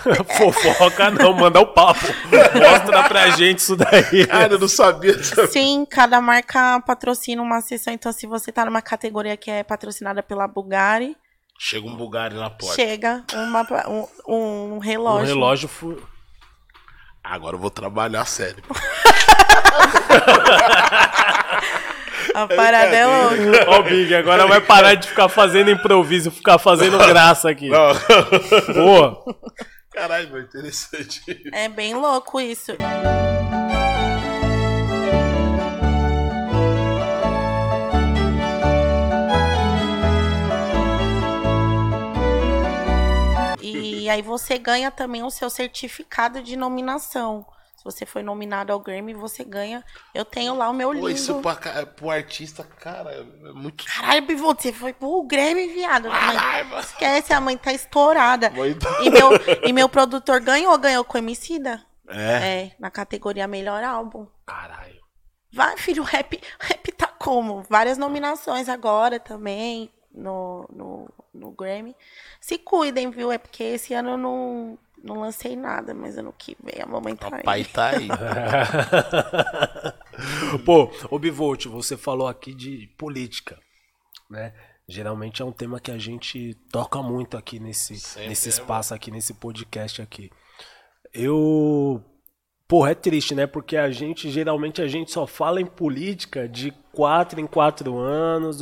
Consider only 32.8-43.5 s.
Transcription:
Already playing: harp F#3 A3 B3
32.80 cavaquinho D4 A4 D5 F#5, harp D4, trumpet F#4, violin section D5
33.02 analog synth bass F#1, cavaquinho D4 A4 D5 F#5, trumpet F#4, violin section D5
33.51 harp A3, cavaquinho A4 D5 F#5
33.70 analog synth bass A1, cavaquinho E4, trumpet C#5, violin section G5
33.74 harp E3, cavaquinho A4 C#5 E5
33.95 trumpet A4, violin section F#5
33.99 harp A3
34.19 harp C#4, cavaquinho E4 A4 C#5, trumpet A4, violin section E5
34.23 cavaquinho E5
34.42 analog synth bass A1, cavaquinho E4 A4 C#5 E5
34.84 trumpet G4, violin section E5
34.91 harp A3, cavaquinho A4 C#5 E5
35.07 trumpet F#4, violin section D5
35.12 analog synth bass D2, harp F#3, cavaquinho D4 A4 D5 F#5
35.34 trumpet E4, violin section C#5
35.38 harp A3
35.56 harp D4, trumpet F#4, violin section D5
35.60 cavaquinho D4 A4 D5 F#5
35.78 analog synth bass D2, trumpet A4, violin section F#5
35.83 cavaquinho D4 A4 D5 F#5
36.30 harp A3, cavaquinho A4 D5 F#5
36.48 trumpet E4, violin section B4
36.52 analog synth bass A1, harp E3, violin section A3 E4 C#5, cavaquinho E4 A4 C#5 E5
36.75 harp A3, trumpet E4, violin section C#5
36.95 trumpet F#4, violin section D5
37.00 harp C#4, cavaquinho E4 A4 C#5 E5
37.19 trumpet C#5, cavaquinho C#5 E5, violin section A5
37.23 analog synth bass A1, cavaquinho E4 A4
37.71 harp A3, cavaquinho A4 C#5 E5
37.89 analog synth bass D2, trumpet A4, violin section F#5
37.93 harp F#3, violin section D4 A4 F#5, cavaquinho D4 A4 D5 F#5
38.15 trumpet G4, violin section E5
38.19 harp A3
38.37 cavaquinho D4, trumpet F#4, violin section D5
38.42 harp D4, cavaquinho A4 D5 F#5
38.58 trumpet F#4, violin section D5
38.62 analog synth bass D2, cavaquinho D4 A4 D5 F#5
39.11 harp A3, cavaquinho A4 D5 F#5
39.28 trumpet B4, violin section D5 G#5
39.32 analog synth bass E2, harp E3, cavaquinho D4 G#4 B4 E5, violin section E4 G#4
39.54 trumpet A4, violin section F#5
39.60 harp G#3
39.75 violin section E5
39.79 cavaquinho D4 G#4 B4 E5, harp D4, trumpet G#4
39.95 violin section E5
40.00 analog synth bass E2, cavaquinho D4 G#4 B4 E5, trumpet G#4
40.48 harp G#3, trumpet F#4, cavaquinho G#4 B4 E5, violin section D5
40.71 analog synth bass A1, harp E3, violin section A3 C#5, trumpet E4, cavaquinho E4 A4 C#5 E5
40.97 harp A3, trumpet G4, violin section E5
41.20 harp C#4, trumpet E4, cavaquinho E4 A4 C#5 E5, violin section C#5
41.41 analog synth bass A1, cavaquinho E4 A4 C#5 E5, trumpet E4, violin section C#5
41.91 harp A3, cavaquinho A4 C#5 E5
42.14 analog synth bass B1, harp F#3, violin section B3 F#4 B4 D5, cavaquinho D4 B4 D5 F#5, trumpet D4
42.39 harp B3, trumpet E4, violin section C#5
42.63 cavaquinho D4 B4 D5 F#5, harp D4, trumpet F#4, violin section D5
42.86 analog synth bass B1, cavaquinho D4 B4 D5 F#5, trumpet D5, violin section B5
43.35 harp B3, cavaquinho B4 D5 F#5, trumpet C#5, violin section A5

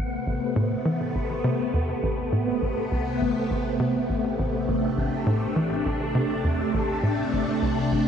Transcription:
Already playing: analog synth bass A1, synth drone A1, string machine C3 A3 B3, synth texture G4 G5
0.26 analog synth bass A1
0.56 analog synth bass A2
0.85 analog synth bass E3
1.15 analog synth bass A1
1.44 analog synth bass C3
1.74 analog synth bass E2
2.03 analog synth bass A1
2.32 analog synth bass A2
2.62 analog synth bass A1
2.91 analog synth bass C2
3.21 analog synth bass A1
3.50 analog synth bass A1
3.80 analog synth bass C3
4.09 analog synth bass A1
4.38 analog synth bass A1
4.68 analog synth bass A1, string machine D4, synth texture D5
4.97 analog synth bass A1
5.26 analog synth bass A2
5.56 analog synth bass E3
5.85 analog synth bass A1
6.15 analog synth bass C3
6.44 analog synth bass E2
6.74 analog synth bass A1
7.03 analog synth bass A2
7.33 analog synth bass A1
7.62 analog synth bass C2
7.91 analog synth bass A1

